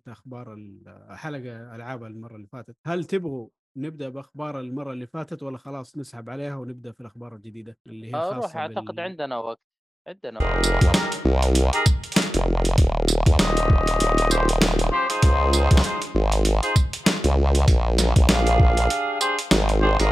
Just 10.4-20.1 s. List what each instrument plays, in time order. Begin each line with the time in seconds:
Already playing: wobble bass F1, horn section D#4 G4 G#4 A#4
10.64 tambourine
10.81 wobble bass F2, kick, closed hi-hat
10.94 horn section D#4 G4 G#4 A#4, snare, closed hi-hat
11.12 closed hi-hat
11.25 wobble bass C2
11.42 closed hi-hat
11.55 closed hi-hat
11.73 horn section D#4 G4 G#4 A#4, closed hi-hat
11.86 kick, tambourine
12.04 closed hi-hat
12.12 closed hi-hat
12.16 snare, closed hi-hat
12.22 closed hi-hat
12.34 wobble bass F1, closed hi-hat
12.65 closed hi-hat
12.78 wobble bass D#1, kick, closed hi-hat
13.08 tambourine
13.26 wobble bass D#2, kick, closed hi-hat
13.39 wobble bass D#1, horn section C#4 F4 G4 D#5, snare, closed hi-hat
13.57 closed hi-hat
13.70 kick
13.87 closed hi-hat
14.00 wobble bass D#1, closed hi-hat
14.18 closed hi-hat
14.31 horn section C#4 F4 G4 C5, tambourine
14.49 closed hi-hat
14.62 snare, closed hi-hat
14.79 closed hi-hat
14.92 horn section C#4 F4 G4 C5
15.10 horn section D#4 F4 G#4 C5, closed hi-hat
15.22 wobble bass C#2, kick, closed hi-hat
15.53 tambourine
15.71 wobble bass C#2, kick, closed hi-hat
15.77 snare
15.84 horn section D#4 F4 G#4 C5, closed hi-hat
16.02 closed hi-hat
16.15 wobble bass G#1
16.32 closed hi-hat
16.45 closed hi-hat
16.63 horn section D#4 F4 G#4 C5, closed hi-hat
16.76 kick, tambourine
16.93 closed hi-hat
17.06 snare, closed hi-hat
17.24 wobble bass C#2, closed hi-hat
17.55 closed hi-hat
17.68 wobble bass A#1, kick, closed hi-hat
17.98 snare, tambourine
18.16 wobble bass A#1, kick, closed hi-hat
18.29 wobble bass A#1, horn section D4 G4 G#4 F5, snare, closed hi-hat
18.47 closed hi-hat
18.60 kick
18.77 closed hi-hat
18.90 closed hi-hat
19.21 horn section D4 G4 G#4 C5, tambourine
19.39 closed hi-hat
19.51 wobble bass G#1, snare, closed hi-hat
19.69 closed hi-hat
19.82 horn section D4 G4 G#4 C5
20.00 wobble bass G#1, horn section D#4 G4 G#4 A#4, closed hi-hat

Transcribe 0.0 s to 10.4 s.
أخبار ال- حلقة ألعاب المرة اللي فاتت هل تبغوا نبدأ بأخبار المرة اللي فاتت ولا خلاص نسحب عليها ونبدأ في الأخبار الجديدة اللي هي أروح خاصة أعتقد بال... عندنا وقت. عندنا